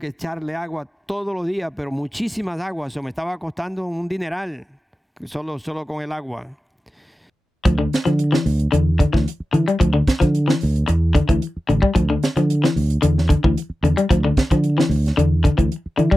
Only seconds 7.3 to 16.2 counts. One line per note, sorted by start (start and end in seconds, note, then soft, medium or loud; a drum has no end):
7.65 7.86 D2 medium
7.65 7.74 F3 medium
7.65 kick medium
7.65 closed hi-hat medium
7.78 7.96 D3 medium
7.93 snare medium
7.93 closed hi-hat soft
8.05 8.36 D3 medium
8.05 8.23 F3 medium
8.05 closed hi-hat soft
8.19 closed hi-hat medium
8.32 8.50 E3 medium
8.32 snare medium
8.46 8.66 D2 medium
8.46 open hi-hat medium
8.59 closed hi-hat soft
8.72 9.04 E2 medium
8.72 8.89 D3 medium
8.72 closed hi-hat medium
8.99 9.08 D3 medium
8.99 kick medium
8.99 closed hi-hat soft
9.13 9.24 D2 medium
9.13 9.31 E3 medium
9.13 kick medium
9.13 snare soft
9.28 closed hi-hat medium
9.40 muted fingered electric bass stroke soft
9.53 9.62 D3 medium
9.53 9.64 E3 medium
9.53 closed hi-hat soft
9.68 9.76 G3 medium
9.68 closed hi-hat soft
9.80 10.01 D2 medium
9.80 9.89 F3 medium
9.80 kick medium
9.80 closed hi-hat medium
9.94 10.11 D3 medium
10.07 kick medium
10.07 snare medium
10.07 closed hi-hat soft
10.20 10.52 D3 medium
10.20 10.38 F3 medium
10.20 kick medium
10.20 closed hi-hat soft
10.35 closed hi-hat medium
10.48 10.65 E3 medium
10.48 snare medium
10.61 10.83 D2 medium
10.61 open hi-hat medium
10.76 closed hi-hat soft
10.88 11.19 E2 medium
10.88 muted clean electric guitar stroke medium
10.88 closed hi-hat medium
11.15 11.24 D3 medium
11.15 kick medium
11.15 closed hi-hat soft
11.29 11.39 D2 medium
11.29 11.46 E3 medium
11.29 kick medium
11.29 closed hi-hat soft
11.42 closed hi-hat medium
11.56 muted fingered electric bass stroke soft
11.69 11.80 A1 medium
11.69 11.78 D3 medium
11.69 closed hi-hat soft
11.82 11.90 G3 medium
11.82 kick medium
11.95 12.16 D2 medium
11.95 12.04 F3 medium
11.95 kick medium
11.95 closed hi-hat medium
12.10 12.27 D3 medium
12.23 snare medium
12.23 closed hi-hat soft
12.36 12.66 D3 medium
12.36 12.54 F3 medium
12.36 closed hi-hat soft
12.50 closed hi-hat medium
12.64 12.81 E3 medium
12.64 snare medium
12.76 12.96 D2 medium
12.76 open hi-hat medium
12.90 closed hi-hat soft
13.02 13.34 E2 medium
13.02 13.20 D3 medium
13.02 closed hi-hat medium
13.18 snare soft
13.29 13.38 D3 medium
13.29 kick medium
13.29 closed hi-hat soft
13.44 13.54 D2 medium
13.44 13.61 E3 medium
13.44 kick medium
13.58 closed hi-hat medium
13.70 muted fingered electric bass stroke soft
13.83 13.94 E2 medium
13.83 13.93 D3 medium
13.83 closed hi-hat soft
13.97 14.06 G3 medium
13.97 closed hi-hat soft
14.10 14.31 D2 medium
14.10 14.19 F3 medium
14.10 kick medium
14.10 closed hi-hat medium
14.25 14.42 D3 medium
14.37 kick medium
14.37 snare medium
14.37 closed hi-hat soft
14.51 14.81 D3 medium
14.51 14.69 F3 medium
14.51 kick medium
14.51 closed hi-hat soft
14.64 closed hi-hat medium
14.78 14.95 E3 medium
14.78 snare medium
14.89 15.10 D2 medium
14.89 open hi-hat medium
15.06 snare soft
15.06 closed hi-hat soft
15.17 15.49 E2 medium
15.17 15.35 D3 medium
15.17 closed hi-hat medium
15.44 15.53 D3 medium
15.44 kick medium
15.44 closed hi-hat soft
15.58 15.68 D2 medium
15.58 15.75 E3 medium
15.58 kick medium
15.58 closed hi-hat soft
15.72 closed hi-hat medium
15.86 muted fingered electric bass stroke soft
15.98 16.07 D3 medium
15.98 16.09 E3 medium
15.98 closed hi-hat soft
16.11 16.17 G3 medium
16.11 kick medium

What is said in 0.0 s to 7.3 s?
que echarle agua todos los días, pero muchísimas aguas. Eso me estaba costando un dineral solo, solo con el agua.